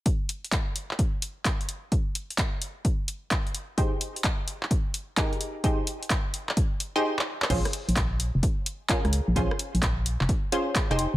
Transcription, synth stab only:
X:1
M:4/4
L:1/16
Q:"Swing 16ths" 1/4=129
K:Ebm
V:1 name="Synth stab"
z16 | z16 | [E=GA=c] z8 z3 [EGAB]4 | [E=GA=c] z8 z2 [EGAc] z4 |
[DFA=c] z8 z3 [DFAB]4 | [DFA=c] z8 z [DFAc]3 [E=GAc] z2 |]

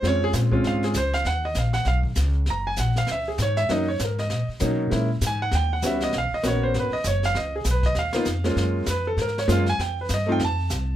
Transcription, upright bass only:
X:1
M:4/4
L:1/8
Q:"Swing" 1/4=197
K:Bbm
V:1 name="Upright bass" clef=bass
F,,2 B,,2 A,,2 D,,2 | [K:Ebm] E,,2 B,,,2 C,,2 D,,2 | G,,,2 B,,,2 D,,2 A,,2 | ^F,,2 A,,2 ^A,, z =B,,2 |
B,,2 A,,2 E,,2 D,,2 | C,, z B,,,2 A,,, z G,,,2 | D,,2 C,,2 E,,2 F,,2 | G,,2 F,,2 A,,2 G,,2 |
F,,2 =G,,2 F,,2 =C,,2 |]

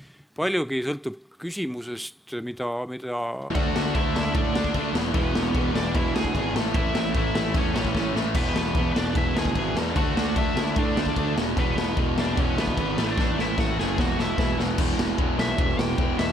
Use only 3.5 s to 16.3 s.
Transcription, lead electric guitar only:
X:1
M:4/4
L:1/16
Q:1/4=150
K:Emix
V:1 name="Lead electric guitar"
[Ff]4 [Ee]4 [Dd]6 z2 | [B,B]6 [Dd]2 [Ee]2 [Gg]4 z2 | [Ee]4 [Ee]4 [Cc]6 z2 | [B,B]6 [Dd]2 [Ee]2 [Gg]4 z2 |
[Ff]4 [Ee]4 [Dd]6 z2 | [B,B]4 z2 [Dd]2 [Cc]2 [B,B]4- [B,B] [Dd]- | [Dd]2 [Ee]2 [Ff]2 [Gg]2 [Ff]2 [Ee]4 z2 | z6 e2 e2 =g4 e2 |]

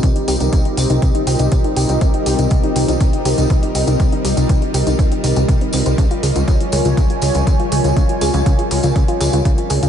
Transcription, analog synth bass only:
X:1
M:4/4
L:1/16
Q:1/4=121
K:Cphr
V:1 name="Analog synth bass" clef=bass
C,, z C,, C,, C,, z C,, C,, C,, z C,, C,, C,, z C,, C,, | C,, z C,, C,, C,, z C,, C,, C,, z C,, C,, C,, z C,, C,, | C,, z C,, C,, C,, z C,, C,, C,, z C,, C,, C,, z C,, C,, | D,, z D,, D,, D,, z D,, D,, D,, z D,, D,, D,, z D,, D,, |
D,, z D,, D,, D,, z D,, D,, D,, z D,, D,, D,, z D,, D,, |]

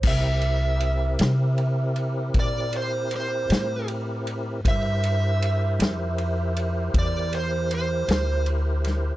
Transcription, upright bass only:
X:1
M:12/8
L:1/8
Q:3/8=52
K:Cmix
V:1 name="Upright bass" clef=bass
C,,3 C,3 B,,3 A,,3 | G,,3 F,,3 E,,3 D,,3 |]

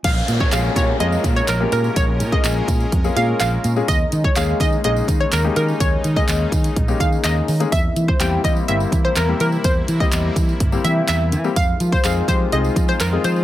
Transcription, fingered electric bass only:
X:1
M:4/4
L:1/8
Q:1/4=125
K:Bbdor
V:1 name="Fingered electric bass" clef=bass
B,,, B,, B,,, B,, F,, B,, B,,, B,, | B,,, B,, B,,, B,, F,, B,, B,,, B,, | E,, E, E,, E, B,,, E, E,, E, | E,, E, E,, E, B,,, E, E,, E, |
=E,, =E, E,, E, G,,, E, E,, E, | =E,, =E, E,, E, G,,, E, E,, E, | F,, F, F,, F, C,, F, F,, F, |]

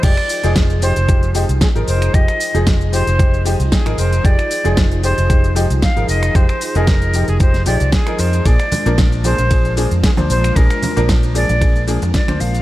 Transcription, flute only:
X:1
M:4/4
L:1/16
Q:"Swing 16ths" 1/4=114
K:Fdor
V:1 name="Flute"
d4 z2 c4 z2 A2 c2 | e4 z2 c4 z2 A2 c2 | d4 z2 c4 z2 f2 e2 | c3 B4 A c2 d2 A2 c2 |
d4 z2 c4 z2 A2 c2 | B4 z2 d4 z2 d2 f2 |]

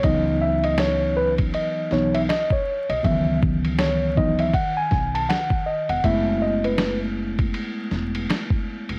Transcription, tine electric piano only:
X:1
M:4/4
L:1/16
Q:"Swing 16ths" 1/4=80
K:C#m
V:1 name="Tine electric piano"
d2 e d c2 B2 d2 c e d c2 d | e2 z2 c2 d e f g2 a f2 d f | e2 d B2 z8 z3 |]
V:2 name="Tine electric piano" clef=bass
[E,F,B,D]8- [E,F,B,D]2 [E,F,B,D]2 z4 | [D,E,F,B,]6 [E,F,B,D]2 z8 | [G,A,B,E]16 |]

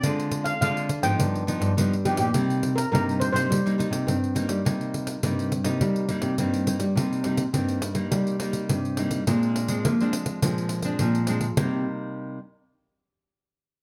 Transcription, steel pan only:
X:1
M:4/4
L:1/16
Q:1/4=104
K:Cm
V:1 name="Steel pan"
d3 f f3 g3 z4 G G- | G3 B B2 c c8- c- | c12 z4 | z16 |
z16 | z16 |]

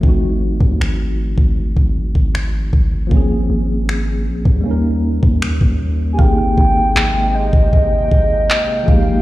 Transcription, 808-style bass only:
X:1
M:4/4
L:1/16
Q:1/4=78
K:Fm
V:1 name="808-style bass" clef=bass
A,,,3 E,, A,,,3 A,,,2 A,,,2 A,,,3 A,,,2 | A,,,2 A,,,4 B,,, E,,4 E,,2 E,,3 | A,,,2 A,,,2 A,,,3 A,,,3 A,,,2 z2 A,,,2 |]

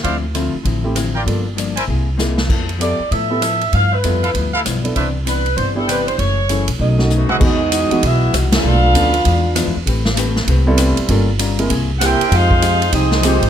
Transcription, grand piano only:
X:1
M:4/4
L:1/8
Q:"Swing" 1/4=195
K:Ephr
V:1 name="Grand piano"
z2 [A,CEF] z2 [A,CEG] z2 | [_B,DFA] z4 z [B,^DE^G] z | z2 [B,EGA] z2 [B,EGA] z2 | z2 [B,EFA] z4 [B,DEA] |
z4 z [B,DEG]3 | z2 [A,^CE_A] z2 [=A,C^D^F] z2 | [E,^G,B,^D^F] z2 [E,G,B,DF] z4 | z2 [F,B,_D=DA] z3 [F,B,DEB] z |
z4 z [G,B,CEA]3 | [G,_B,_DFA] z2 [_A,B,CE_B] z4 | z6 [_A,C_EFG]2 |]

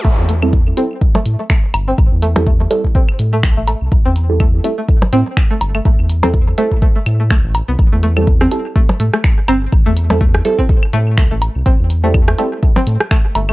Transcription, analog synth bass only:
X:1
M:4/4
L:1/16
Q:"Swing 16ths" 1/4=124
K:Am
V:1 name="Analog synth bass" clef=bass
A,,, E,,4- E,, z4 A,, z3 G,,,2 | A,,, E,,4- E,, z4 A,,2 C,, A,,,2 C,, | A,,, E,,4- E,, z4 A,, z3 G,,,2 | A,,, E,,4- E,, z4 A,,2 C,, A,,,2 C,, |
A,,, E,,4- E,, z4 A,, z3 G,,,2 | A,,, E,,4- E,, z4 A,,2 C,, A,,,2 C,, | A,,, E,,4- E,, z4 A,, z3 G,,,2 |]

